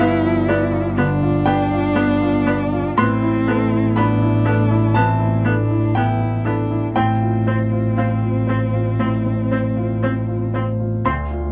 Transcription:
Already playing: G1 G2 F3 E4 D5 G5
0.00 B3 F5
0.23 F3
0.48 B3 D5
0.73 F4
0.95 D3 B3 D4
1.22 F4
1.46 B3 D5 G5
1.72 F4
1.95 B3
2.21 F4
2.46 B3 D5
2.72 F4
2.97 A1 A2 B3 C4 C6
3.22 E4
3.47 B3 A4
3.72 E4
3.96 B3 D4 B5
4.21 E4
4.45 B3 A4
4.71 E4
4.94 E3 B3 C4 A5
5.20 E4
5.45 B3 D4 A4
5.71 E4
5.95 B3 E4 G5
6.21 E4
6.45 B3 D4 A4
6.71 E4
6.95 A1 A2 C4 G5
7.21 F4
7.47 C4 C5
7.72 F4
7.97 C4 F5
8.22 F4
8.47 C4 C5
8.73 F4
8.99 A2 C4
9.26 C4
9.51 C4 C5
9.76 F4
10.03 C4
10.28 F4
10.54 C4 C5
10.80 F4
11.05 D2 C4 C6
11.31 F4

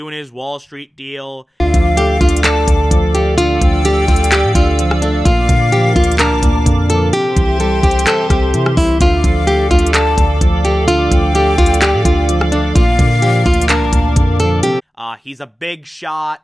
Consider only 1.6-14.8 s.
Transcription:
Already playing: D2 D3 F4 A4 D5 F5 D6
1.74 D2 F3, kick, closed hi-hat
1.97 A3 G4, closed hi-hat
2.21 D2 D4 F4, kick, closed hi-hat
2.29 closed hi-hat
2.37 closed hi-hat
2.44 A4 D5 A5, clap, closed hi-hat
2.68 D2 D3, kick, closed hi-hat
2.91 D2 F3, kick, closed hi-hat
3.15 A3 G4, closed hi-hat
3.38 D3 F4 E6, closed hi-hat
3.61 D2 F3 G5, kick, closed hi-hat
3.85 A3 G4, closed hi-hat
4.08 D2 D4 F4, kick, closed hi-hat
4.16 closed hi-hat
4.24 closed hi-hat
4.32 G4 D5, clap, closed hi-hat
4.44 A2
4.55 D2 D3 F4, kick, closed hi-hat
4.79 F3, closed hi-hat
4.91 cross-stick
5.02 A3 D4, closed hi-hat
5.25 A#1 A#2 F4 A#4 F5 D6, kick, closed hi-hat
5.49 A#2 D3, kick, closed hi-hat
5.72 F3 G4, closed hi-hat
5.96 D2 A#3 F4, kick, closed hi-hat
6.04 closed hi-hat
6.12 closed hi-hat
6.19 D4 A#4 A5, clap, closed hi-hat
6.32 C2
6.43 D2 A#2, kick, closed hi-hat
6.66 F2 D3, kick, closed hi-hat
6.90 F3 A4, closed hi-hat
7.13 C3 G4 C5 E5 C6, closed hi-hat
7.36 C2 E3 G5, kick, closed hi-hat
7.60 G3 A4, closed hi-hat
7.83 C2 C4 G4, kick, closed hi-hat
7.91 closed hi-hat
7.99 closed hi-hat
8.07 A4 C5, clap, closed hi-hat
8.30 C2 C3 G4, kick, cross-stick, closed hi-hat
8.54 C3 E3, closed hi-hat
8.66 cross-stick
8.77 C2 G3 E4, kick, open hi-hat
9.01 D2 D3 F4 A4 D5 F5 D6, kick, closed hi-hat
9.23 D2 F3, kick, closed hi-hat
9.47 A3 G4, closed hi-hat
9.71 D2 D4 F4, kick, closed hi-hat
9.79 closed hi-hat
9.87 closed hi-hat
9.94 A4 D5 A5, clap, closed hi-hat
10.18 D2 D3, kick, closed hi-hat
10.41 D2 F3, kick, closed hi-hat
10.65 A3 G4, closed hi-hat
10.88 D3 F4, closed hi-hat
11.11 D2 F3 G5, kick, closed hi-hat
11.35 A3 G4, closed hi-hat
11.58 D2 D4 F4, kick, closed hi-hat
11.66 closed hi-hat
11.74 closed hi-hat
11.82 G4 D5, clap, closed hi-hat
11.94 A2
12.05 D2 D3 F4, kick, closed hi-hat
12.29 F3, closed hi-hat
12.41 cross-stick
12.52 A3 D4, closed hi-hat
12.75 A#1 A#2 F4 A#4 F5, kick, closed hi-hat
12.99 A#2 D3, kick, closed hi-hat
13.22 F3 G4, closed hi-hat
13.46 D2 A#3 F4, kick, closed hi-hat
13.54 closed hi-hat
13.62 closed hi-hat
13.69 D4 A#4 A5, clap, closed hi-hat
13.82 C2
13.93 D2 A#2, kick, closed hi-hat
14.16 F2 D3, kick, closed hi-hat
14.39 F3 A4, closed hi-hat
14.63 C3 G4 C5 E5 G5 E6, closed hi-hat

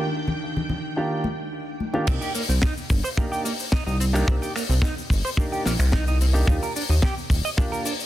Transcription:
Already playing: D#3 D4 G5
0.28 low conga
0.57 low conga
0.69 low conga
0.96 D#3 A#3 D4 F4 G4
1.24 high bongo, high conga
1.80 high conga
1.93 D#3 A#3 D4 F4 G4, high bongo
2.07 C2 C4, kick, crash, shaker
2.21 G4, open hi-hat, shaker
2.35 A#3, open hi-hat, shaker
2.49 C2 C4, shaker
2.62 D#4, kick, snare, shaker
2.77 shaker
2.90 G1, kick, open hi-hat, shaker
3.04 C5, shaker
3.17 A#3 D4 D#4 G4, kick, shaker
3.32 G4, shaker
3.45 A#3, open hi-hat, shaker
3.60 shaker
3.72 D#4, kick, snare, shaker
3.86 C2 D#4, shaker
4.00 C4, open hi-hat, shaker
4.13 A#3 D4 D#4 G4, finger snap, shaker
4.27 C2 A#3 C4 D4 G4, kick, shaker
4.42 G4, open hi-hat, shaker
4.56 A#3, finger snap, open hi-hat, shaker
4.69 C2 C4, shaker
4.82 D#4, kick, snare, shaker
4.98 shaker
5.10 G1, kick, open hi-hat, shaker
5.25 C5, shaker
5.37 A#3 D4 D#4 G4, kick, shaker
5.52 G4, shaker
5.65 A#1 A#3, snare, open hi-hat, shaker
5.79 C2, finger snap, shaker
5.92 D#4, kick, snare, shaker
6.07 D#4, shaker
6.21 C4, open hi-hat, shaker
6.33 A#3 D4 D#4 G4, shaker
6.46 D#2 A#3 D4 D#4 F4 G4, kick, shaker
6.62 A#4, open hi-hat, shaker
6.76 D4, open hi-hat, shaker
6.89 D#2 D#4, shaker
7.02 G4, kick, snare, shaker
7.18 shaker
7.30 D#1, kick, open hi-hat, shaker
7.45 D#5, shaker
7.57 A#3 D4 F4 G4, kick, shaker
7.72 A#4, shaker
7.85 D4, open hi-hat, shaker
8.00 shaker

